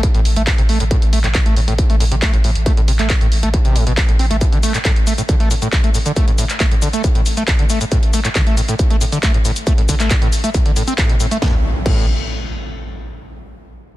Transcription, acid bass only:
0.03 A2
0.15 A2
0.36 A3
0.47 A2
0.58 C3
0.69 A3
0.80 A2
0.91 A2
1.13 A3
1.24 A2
1.35 C3
1.46 A3
1.56 A2
1.68 A2
1.90 A3
2.00 A2
2.12 C3
2.22 A3
2.34 A2
2.44 A2
2.66 A3
2.77 A2
2.88 C3
2.99 A3
3.10 A2
3.21 A2
3.43 A3
3.54 A2
3.65 C3
3.76 A2
3.87 B2
4.09 A2
4.19 C4
4.31 A3
4.41 A2
4.52 D3
4.63 A3
4.74 A2
4.85 A2
5.07 A3
5.18 A2
5.29 D3
5.40 A3
5.51 A2
5.62 A2
5.84 A3
5.94 A2
6.06 D3
6.16 A3
6.28 A2
6.38 A2
6.60 A3
6.71 A2
6.82 D3
6.93 A3
7.04 A2
7.15 A2
7.37 A3
7.48 A2
7.59 D3
7.70 A3
7.81 A2
7.92 A2
8.14 A3
8.25 A2
8.35 D3
8.47 A3
8.57 A2
8.69 A2
8.90 A3
9.01 A2
9.12 D3
9.23 A3
9.34 A2
9.45 A2
9.67 A3
9.78 A2
9.89 D3
10.00 A3
10.11 A2
10.22 A2
10.44 A3
10.54 A2
10.66 D3
10.76 A2
10.87 C4
10.98 A2
11.09 C3
11.20 A2
11.31 A3
11.42 A2
11.86 A2

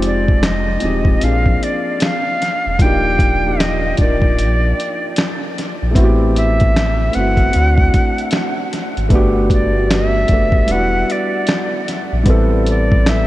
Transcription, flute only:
0.06 D5
0.45 D#5
1.24 F5
1.64 D5
2.02 F5
2.82 G5
3.60 D#5
4.00 D5
6.36 E5
7.15 F#5
9.53 D5
9.93 E5
10.72 F#5
11.12 D5
12.69 D5
13.09 E5

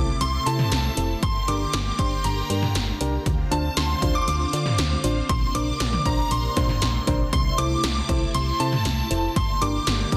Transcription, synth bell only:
0.21 C6
0.46 A5
1.23 C6
1.48 D6
1.74 D6
1.99 C6
2.25 A#5
3.51 A5
3.77 C6
4.15 C6 D6
4.22 D6
4.28 D6
5.29 C6
5.55 D6
6.06 A#5
6.31 C6
7.33 C6
7.58 D6
8.35 C6
8.60 A5
9.36 C6
9.61 D6

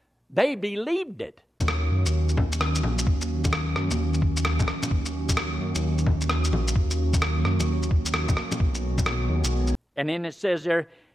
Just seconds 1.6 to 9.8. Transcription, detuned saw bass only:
Already playing: D#2
1.91 F#2
2.06 D#2
2.84 A#1
3.07 D#2
3.76 F#2
3.91 D#2
4.91 D#2
5.60 F#2
5.75 D#2
6.53 A#1
6.76 D#2
7.45 F#2
7.59 D#2
8.60 B1
9.29 D#2
9.44 B1

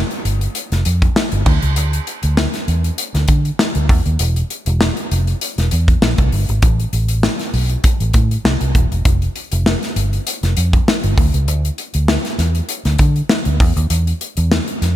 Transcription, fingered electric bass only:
0.25 G1
0.72 F1
0.86 F2
1.32 G1
1.46 D2
1.63 C#2
1.77 D2
2.24 D2
2.68 E2
3.15 D2
3.28 D3
3.76 D2
3.90 E2
4.06 D#2
4.20 E1
4.67 E1
5.12 F1
5.58 E1
5.73 E2
6.03 A#1
6.18 C2
6.33 G1
6.49 G#1
6.62 A1
6.93 A1
7.54 B1
8.01 A1
8.14 A2
8.45 C2
8.61 C2
8.75 D#1
8.92 E1
9.05 F1
9.53 F1
9.96 G1
10.43 F1
10.57 F2
11.04 G1
11.18 D2
11.34 C#2
11.48 D2
11.95 D2
12.39 E2
12.85 D2
12.99 D3
13.46 D2
13.60 E2
13.77 D#2
13.90 E2
14.38 E2
14.82 F2

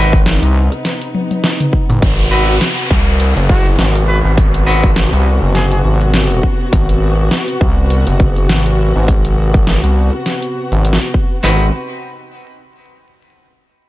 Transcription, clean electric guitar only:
Already playing: C4 D#4 F#4 B4
2.31 C4 D#4 F#4 B4
4.67 C4 D#4 F#4 B4
11.43 C4 D#4 F#4 B4

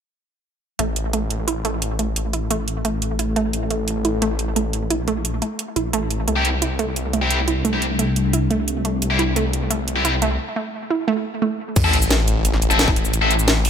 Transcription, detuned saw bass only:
0.79 A1
2.16 A1
3.53 A1
4.91 A#1
5.76 A#1
5.93 A1
6.28 C2
7.65 C2
9.02 C2
11.76 A1
13.13 A1

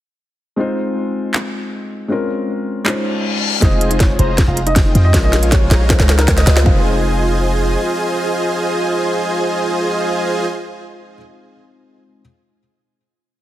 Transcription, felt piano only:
0.56 G#3 C4 D#4 F4
0.60 C5
2.08 G#3 C4 C#4 F4
2.12 A#4
2.84 G#3 C#4 D#4 F4
2.88 C5
3.60 G#3 C4 D#4 F4 C5
5.12 G#3 C#4 F4
5.16 A#4
5.88 G#3 C#4 D#4 F4
5.92 C5
6.63 G#3 C4 D#4
6.68 F4 C5

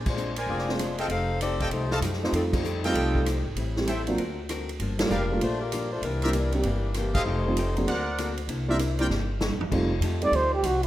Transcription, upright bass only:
Already playing: A#1
0.46 F1
1.08 F1
1.71 C2
2.01 F#2
2.33 F2
2.94 C2
3.44 G#1
3.55 A1
4.18 D2
4.79 G1
5.10 F1
5.40 A#1
6.02 C2
6.64 G1
7.25 F1
7.87 D2
8.47 C2
9.09 G1
9.50 A#1
9.59 G1
9.71 F1
10.01 F2
10.32 D2
10.63 C2

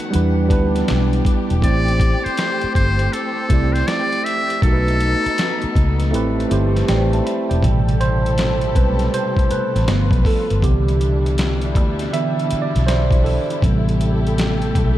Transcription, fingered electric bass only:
0.15 E2
0.51 D2
0.91 B1
1.51 E1
1.63 A1
2.26 muted fingered electric bass stroke
2.64 muted fingered electric bass stroke
2.76 G1
3.51 C2
4.63 B1
5.26 muted fingered electric bass stroke
5.64 muted fingered electric bass stroke
5.77 C#2
6.14 A1
6.51 G1
6.89 A1
7.51 E1
7.64 A1
8.76 B1
9.52 muted fingered electric bass stroke
9.76 A1
9.89 G1
10.12 B1
10.51 G1
10.64 C2
11.76 D2
12.52 muted fingered electric bass stroke
12.76 B1
13.63 A1
14.77 B1

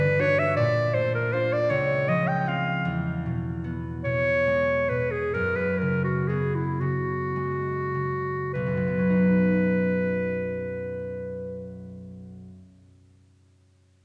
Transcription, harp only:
Already playing: G2 D3
0.19 D4 F#4
0.57 A#2
0.95 A3
1.32 D4 F4
1.70 C#2
2.08 F3
2.46 C4 F4
2.85 E2
3.26 B2
3.64 B3
4.05 B2
4.47 G#3
4.90 B2
5.34 F#2
5.82 C#3
6.30 B3
6.81 C#3
7.36 G#3
7.94 C#3
8.55 B1
8.66 F#2
8.77 F#3
8.88 B3
8.99 C#4
9.10 D#4

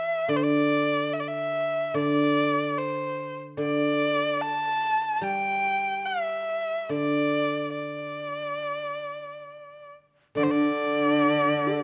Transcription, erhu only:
Already playing: E5
0.29 D5
0.36 C5
0.44 D5
1.13 E5
1.20 D5
1.28 E5
1.95 D5
2.78 C5
3.59 D5
4.41 A5
5.16 A5
5.23 G5
6.06 E5
6.90 D5
7.74 D5
10.37 D5
10.43 C5
10.52 D5

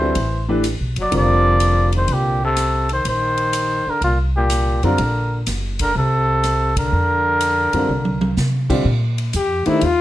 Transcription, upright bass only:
Already playing: D2
0.16 A1
0.81 B1
0.96 F#1
1.12 F1
2.09 C2
3.05 A#1
3.87 muted upright bass stroke
4.01 C2
4.83 F#2
4.99 A#1
5.47 F#1
5.95 C2
6.92 F2
7.73 F#2
7.89 C2
8.37 C3
8.85 A#2
9.34 F2
9.67 muted upright bass stroke
9.82 D#2

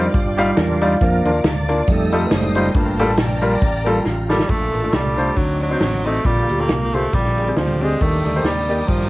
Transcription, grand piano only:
0.38 G3 D#4 F4 F5
0.82 G3 D#4 F4 D5
1.25 A#3 D4 F4 D5
1.69 A#3 D4 F4 D5
2.12 G3 D#4 F4 A4
2.56 G3 D#4 F4 C5
2.75 G2
2.99 G3 A#3 F4 A4
3.42 G3 A#3 F4 A#4
3.86 G3 A#3 F4 A4
4.29 G3 A#3 F4 A4
4.49 A#2
4.73 F4 A#4
4.82 A3 D4 F4 A4
5.17 A3 D4 F4 C5
5.37 D3
5.61 F#4 D5
5.70 C4 D#4 F#4 C5
6.06 C4 D#4 F#4 D#5
6.25 A#2
6.51 G4 D5
6.60 A#3 F4 G4 A4
6.94 A#3 F4 G4 C5
7.14 A#2
7.38 G#4 D5
7.48 C4 G4 G#4 D5
7.82 C4 G4 G#4 D5
8.01 D#3
8.26 G4 D5
8.36 A#3 D#4 G4 C5
8.69 A#3 D#4 G4 D5

